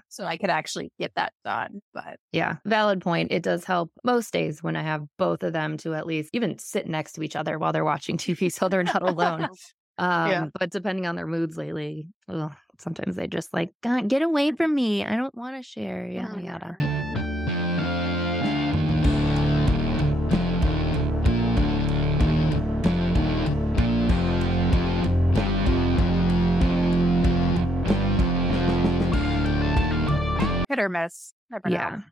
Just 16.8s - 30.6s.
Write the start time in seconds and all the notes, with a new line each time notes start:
Already playing: F3 A3 D4 A5
16.83 D2
17.15 D2 G5
17.47 F2 F3
17.78 F2 F3 F5
18.42 D2 D3, snare
18.73 D#2 D#3, mid tom
18.89 floor tom
19.04 D1 D2 D3 D4 A4 E5, kick, crash
19.36 ride
19.67 D#1 D#2 D#3, kick, ride
19.99 D1 D2, ride
20.31 F1 F2 F3, snare, ride
20.62 D#1 D#2 D#3, kick, ride
20.94 D1 D2, ride
21.25 A#1 A#2 A#3, kick, ride
21.57 D1 D2 D3, kick, ride
21.88 ride
22.20 D#1 D#2 D#3, kick, ride
22.51 D1 D2, ride
22.84 F1 F2 F3, snare, ride
23.15 D#1 D#2 D#3, kick, ride
23.46 D1 D2, ride
23.77 A#1 A#2 A#3, kick, ride
24.08 F1 F2 F3 C4 G4, kick, crash
24.41 ride
24.71 F1 F2 F3, kick, ride
25.03 F1 F2, ride
25.35 G1 G2 G3, snare, ride
25.66 F1 F2 F3, kick, ride
25.98 F1 F2 F3, kick, ride
26.30 ride
26.61 F1 F2 F3 F4, kick, ride
26.92 ride
27.23 F1 F2 F3, kick, ride
27.55 F1 F2, ride
27.86 G1 G2 G3, ride
27.90 snare
28.19 F1 F2 F3, kick, ride
28.50 F1 F2 F3, snare
28.68 snare
28.84 snare
29.00 snare
29.12 D1 D2 D3 F3 D4 A4 F5, kick, crash
29.32 snare
29.45 G5, ride
29.61 A5
29.76 D#1 D#2 D#3, kick, ride
29.91 F5
30.08 D1 D2 D5, ride
30.39 F1 F2 F3 D5, snare, ride